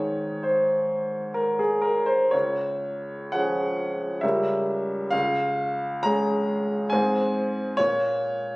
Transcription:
grand piano
Already playing: G#2 D#3 D#4 G#4 C#5
0.43 C5
1.34 A#4
1.59 G#4
1.82 A#4
2.06 C5
2.31 C#2 C#5
3.32 F3 C#4 G#4 F#5
4.21 C#2 G3 C#4 A#4 E5
5.11 C#2 F5
6.03 G#3 C#4 G#4 A#5
6.90 G#2 G#3 C4 G#5
6.94 G#4
7.77 A#2 C#5

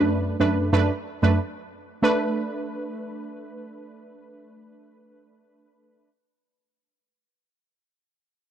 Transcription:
synth stab
Already playing: F#2 A3 D4 B4
0.40 F#2 A3 D4 B4
0.72 F#2 A3 D4 B4
1.22 F#2 A3 D4 B4
2.02 A3 D4 B4

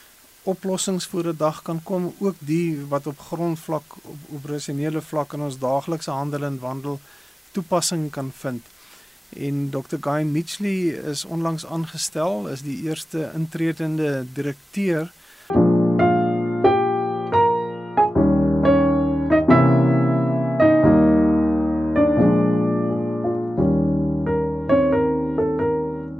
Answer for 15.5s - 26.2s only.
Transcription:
upright piano
15.54 A#2 F3 G#3 D4
15.99 F4 F5
16.64 G4 G5
17.32 A#4 A#5
17.97 G#4 G#5
18.15 D#2 D#3 G3 C#4
18.63 C#4 C#5
19.30 D#4 D#5
19.48 C3 E3 A#3 C#4 E4 E5
20.60 D#4 D#5
20.83 D#2 D#3 G3 A#3
21.96 D4 D5
22.17 A#2 F3 G#3
22.22 D4
22.89 G#4
23.24 F4
23.57 D#2 D#3 G3 C#4
24.26 A#4
24.69 D#3 C4 C#5
24.92 A#4
25.38 A4
25.59 A#4

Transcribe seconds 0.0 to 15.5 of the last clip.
oplossings voor 'n dag kan kom, ook die wat op grondvlak op operasionele vlak in ons daaglikse handel en wandel toepassing kan vind. En Dr. Guy Mitchley is onlangs aangestel as die eerste intredende direkteur